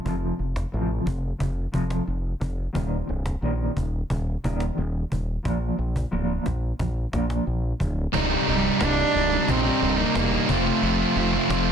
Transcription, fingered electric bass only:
0.05 F1
0.39 F1
0.74 A1
1.06 F1
1.40 F1
1.74 F1
2.07 F1
2.41 F1
2.75 D#1
3.09 C1
3.42 A#1
3.76 D#1
4.10 D#1
4.44 D#1
4.78 D#1
5.12 D#1
5.45 A#1
5.79 A#1
6.12 D1
6.46 A#1
6.79 A#1
7.13 A#1
7.47 A#1
7.81 D1
8.14 C1
8.47 C1
8.81 C1
9.16 C1
9.49 A#1
9.82 C1
10.15 E1
10.49 F1
10.82 F1
11.16 F1
11.49 F1

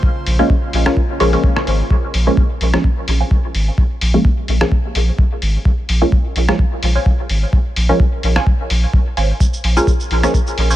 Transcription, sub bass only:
0.27 A#1
0.73 A#1
1.20 A#1
1.67 G#1
2.14 A#1
2.61 A#1
3.08 A#1
3.55 G#1
4.01 A#1
4.48 A#1
4.95 A#1
5.42 G#1
5.89 A#1
6.36 A#1
6.83 A#1
7.30 G#1
7.76 A#1
8.23 A#1
8.70 A#1
9.17 G#1
9.64 A#1
10.11 A#1
10.58 A#1

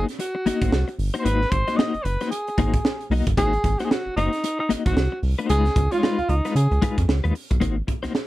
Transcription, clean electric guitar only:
0.19 muted clean electric guitar stroke
0.35 muted clean electric guitar stroke
0.46 A#3 D#4 F#4 D#5
0.62 A#3 D#4 F#4 C5
0.72 muted clean electric guitar stroke
0.88 muted clean electric guitar stroke
1.14 A#3 D#4 F#4 C5
1.25 A#3 D#4 F#4 C5
1.51 muted clean electric guitar stroke
1.68 A#3 D#4 F#4 D#5
1.78 A#3 D#4 F#4 C5
2.06 muted clean electric guitar stroke
2.21 A#3 D#4 F#4 C5
2.32 muted clean electric guitar stroke
2.48 muted clean electric guitar stroke
2.58 A#3 D#4 F#4 C5
2.85 muted clean electric guitar stroke
3.11 A#3 D#4 F#4 D#5
3.37 A#3 D#4 F#4 C5
3.54 muted clean electric guitar stroke
3.65 muted clean electric guitar stroke
3.80 A#3 D#4 F#4 C5
3.91 muted clean electric guitar stroke
4.17 A#3 D#4 F#4 C5
4.44 muted clean electric guitar stroke
4.59 muted clean electric guitar stroke
4.69 A#3 D#4 F#4 D#5
4.86 A#3 D#4 F#4 C5
4.96 muted clean electric guitar stroke
5.12 muted clean electric guitar stroke
5.39 A#3 D#4 F#4 C5
5.50 G#3 D#4 F4 B4
5.77 muted clean electric guitar stroke
5.92 G#3 D#4 F4 C#5
6.03 G#3 D#4 F4 B4
6.30 muted clean electric guitar stroke
6.45 G#3 D#4 F4 B4
6.56 muted clean electric guitar stroke
6.72 muted clean electric guitar stroke
6.82 G#3 D#4 F4 B4
7.08 muted clean electric guitar stroke
7.24 G#3 D#4 F4 B4
7.34 muted clean electric guitar stroke
7.51 muted clean electric guitar stroke
7.60 A#3 D#4 F#4 C5
7.76 muted clean electric guitar stroke
7.87 muted clean electric guitar stroke
8.03 A#3 D#4 F#4 C5
8.14 muted clean electric guitar stroke

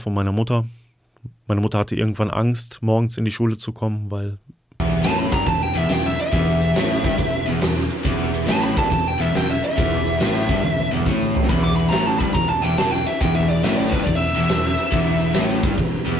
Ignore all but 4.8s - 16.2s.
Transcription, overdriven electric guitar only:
Already playing: E2
5.03 A2
5.32 G2
5.47 E2
5.75 E2
5.89 E2
6.33 E2
6.76 A2
7.04 G2
7.18 E2
7.47 E2
7.61 E2
8.05 E2
8.47 A2
8.76 G2
8.91 E2
9.19 E2
9.33 E2
9.77 E2
10.20 A2
10.50 G2
10.65 E2
10.92 E2
11.06 A2
11.48 E2
11.91 A2
12.20 G2
12.35 E2
12.64 E2
12.78 E2
13.22 E2
13.64 A2
13.93 G2
14.07 E2
14.36 E2
14.49 E2
14.92 E2
15.36 A2
15.63 G2
15.79 E2
16.06 E2

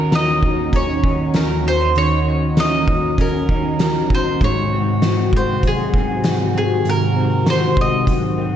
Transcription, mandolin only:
Already playing: A#4
0.15 D#5
0.76 C#5
1.37 A#4
1.68 C5
1.98 C#5
2.60 D#5
3.21 A#4
4.15 C5
4.44 C#5
5.36 C5
5.67 G#4
6.58 G#4
6.89 A#4
7.50 C5
7.81 D#5

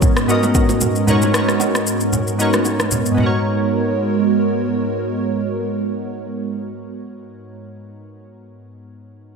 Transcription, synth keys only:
Already playing: G#2 B3 D#4 F#4 A#4 C#5 D#5
0.27 G#2 B3 D#4 F#4 A#4 D#5
1.07 G#2 B3 D#4 F#4 A#4 C#5
1.33 G#2 B3 D#4 F#4 A#4 C#5
2.38 G#2 B3 D#4 F#4 A#4 C#5
3.11 G#2 B3
3.17 D#4 F#4
3.23 A#4 C#5

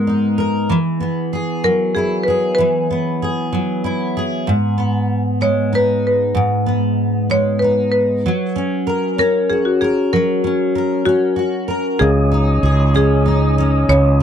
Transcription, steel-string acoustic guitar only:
Already playing: G#2 G#3 B3 A#4
0.07 D#4
0.38 A#4
0.70 E3
1.00 B3
1.33 G#4
1.64 F#3
1.96 E4
2.28 G#4
2.58 E3
2.90 B3
3.22 G#4
3.52 F#3
3.84 E4
4.17 G#4
4.47 G#2
4.78 B3
5.41 G#3
5.73 D#4
6.35 G#2
6.66 B3
7.30 G#3
7.62 D#4
8.26 F#3
8.56 C#4
8.87 A#4
9.18 C#4
9.50 F#4
9.81 A#4
10.13 F#3
10.44 C#4
10.75 A#4
11.06 C#4
11.36 F#4
11.68 A#4
11.99 C#3
12.31 D#4
12.63 G#4
12.95 C#4
13.26 D#4
13.58 C#4
13.90 C#3

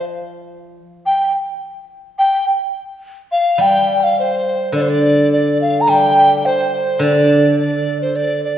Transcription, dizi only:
1.06 G5
2.19 G5
3.32 F5
3.61 G5
4.00 F5 G5
4.19 C5
4.76 D5
4.81 C5
4.90 D5
5.33 D5
5.61 F5
5.81 A#5
5.89 G5
6.46 C5
7.03 D5
7.60 D5
8.02 C5
8.16 D5
8.45 D5

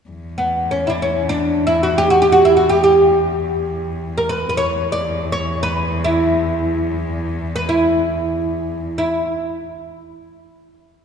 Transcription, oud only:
0.38 B3
0.71 C#4
0.87 D4 E4
1.02 C#4
1.29 D4
1.67 E4
1.83 F#4
1.98 G4
2.10 F#4
2.22 G4
2.32 F#4
2.45 E4
2.57 F#4
2.69 G4
2.84 G4
4.18 A#4
4.29 B4
4.49 B4
4.57 C#5
4.92 D5
5.32 C#5
5.63 B4
6.04 E4
7.56 B4
7.69 E4
8.98 E4

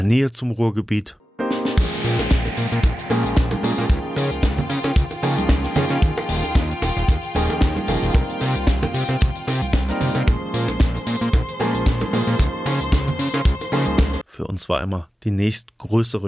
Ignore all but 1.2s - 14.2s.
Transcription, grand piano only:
1.39 A#3 C4 D#4 G4 C5
1.77 F3 G#3 A#3 C#4 G#4
3.10 F3 G#3 A#3 C#4 G#4
3.63 F3 G#3 A#3 C#4 G#4
3.89 F3 A#3 C#4
5.22 F3 A#3 C#4 D#4 G#4
5.75 F3 A#3 C#4 D#4 G#4
6.01 F3 G#4
7.35 F3 A#3 C#4 D#4 G#4
7.88 F3 A#3 C#4 D#4 G#4
8.14 G3 A#3 C4 D#4 A#4
9.88 G3 A#3 C4 D#4 A#4
10.26 F3 G#3 A#3 C#4 G#4
11.60 F3 G#3 A#3 C#4 G#4
12.12 F3 G#3 A#3 C#4 G#4
12.39 F3 A#3 C#4 D#4
13.72 F3 A#3 C#4 D#4 G#4

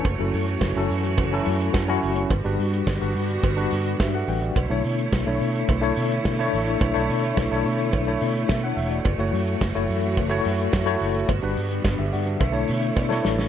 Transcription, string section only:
Already playing: A3 C#5
0.05 E3 F#4
2.31 D3 G3 B3 F#4
4.56 D3 A3 E4 C#5
9.05 E3 F#4
11.29 D3 G3 B3
12.40 A3 E4 C#5

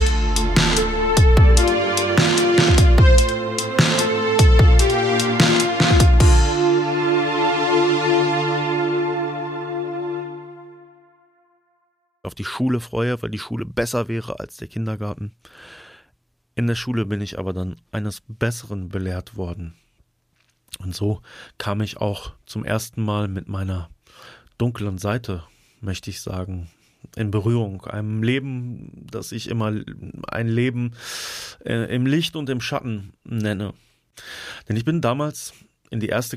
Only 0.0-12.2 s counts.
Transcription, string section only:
Already playing: D2 D3 A3 F4 A4
1.37 G2 A#3 G4 D5
2.98 A2 A3 C4 F4 C5
4.59 A#2 A#3 D4 F5
6.20 D3 D4 F4 A4 A5

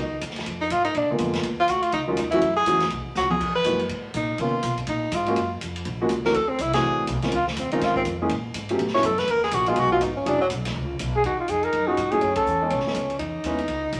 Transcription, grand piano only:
1.10 D3 G#3 A#3 B3 F4
2.07 D#3 F#3 G#3 C#4 F4
2.33 E3 F#3 A3 C#4 F#4
2.67 E3 F#3 A3 C#4 F#4
3.65 E3 G#3 A#3 D#4 F#4
4.40 D#3 A#3 B3 C#4 F4
5.27 F3 G#3 A#3 C#4 F#4
6.01 F3 G#3 A#3 C#4 F#4
6.25 E3 A3 C4 D4 F#4
6.74 E3 A3 C4 D4 F#4
7.23 D#3 G#3 C4 C#4 F4
7.72 D#3 G#3 C4 C#4 F4
8.22 E3 G#3 A#3 C#4 G#4
8.70 F#3 A3 B3 C#4 G4
8.94 F#3 A3 B3 C#4 E4
9.68 F#3 G#3 B3 D#4 G#4
9.92 F#3 G#3 B3 D#4 F#4
10.26 F#3 C#4 D4 E4 G#4
11.88 F#3 C#4 D#4 F4 G#4
12.12 F#3 A3 C#4 E4 G#4
12.62 G#3 B3 C#4 D#4 A4
12.86 G#3 B3 C#4 D#4 A4
13.46 G#3 B3 C#4 E4 B4

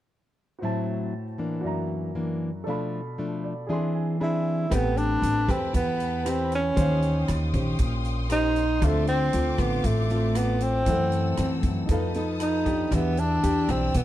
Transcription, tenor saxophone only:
4.23 E4
4.74 B3
4.98 D4
5.52 C4
5.76 B3
6.28 C4
6.55 C#4
8.32 D#4
8.85 A3
9.08 C4
9.60 B3
9.86 A3
10.37 B3
10.63 C4
12.42 D#4
12.94 B3
13.20 D4
13.71 C4
13.97 B3

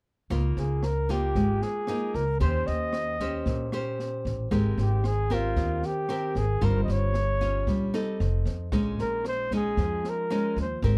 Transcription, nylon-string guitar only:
0.30 C#3 A#3 D#4 F4
1.09 A#3 D#4 F4
1.36 G#3
1.88 A#3 D#4 F4
2.40 D#3 C#4 G4 C5
3.21 C#4 G4 C5
3.47 A#2
3.73 C#4 G4 C5
4.51 G#3 C4 G4 A#4
5.30 C4 G4 A#4
5.56 D#3
6.09 C4 G4 A#4
6.61 G3 C#4 F4 C5
7.41 C#4 F4
7.68 G3
7.94 C4 D#4 A4
8.73 A#2 G#3 C#4 D#4
9.52 G#3 C#4 D#4
9.79 F3
10.30 G#3 C#4 D#4
10.84 G#3 C4 G4 A#4

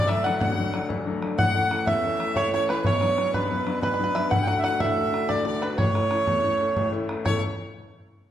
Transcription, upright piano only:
Already playing: D1 D2
0.09 F#3 A3 D4
0.25 F#3 A3 D4
0.41 A1
0.57 F#3 A3 D4
0.73 F#3 A3 D4
0.89 D1 D2
1.06 F#3 A3 D4
1.21 F#3 A3 D4
1.39 A1 A2
1.55 E3 A3 C#4
1.71 E3 A3 C#4
1.88 E2
2.04 E3 A3 C#4
2.19 E3 A3 C#4
2.36 A1 A2
2.53 E3 A3 C#4
2.69 E3 A3 C#4
2.85 B1 B2
3.01 F#3 B3 D4
3.17 F#3 B3 D4
3.34 F#2
3.50 F#3 B3 D4
3.66 F#3 B3 D4
3.82 B1 B2
3.99 F#3 B3 D4
4.15 F#3 B3 D4
4.32 D2 D3
4.47 A3 D4 F#4
4.65 A3 D4 F#4
4.81 A2
4.96 A3 D4 F#4
5.12 A3 D4 F#4
5.29 D2 D3
5.45 A3 D4 F#4
5.62 A3 D4 F#4
5.78 A1 A2
5.95 A3 C#4 E4
6.11 A3 C#4 E4
6.27 E2
6.43 A3 C#4 E4
6.60 A3 C#4 E4
6.77 A1 A2
6.92 A3 C#4 E4
7.09 A3 C#4 E4
7.24 A1 E2 C#3 A3 E4 A4

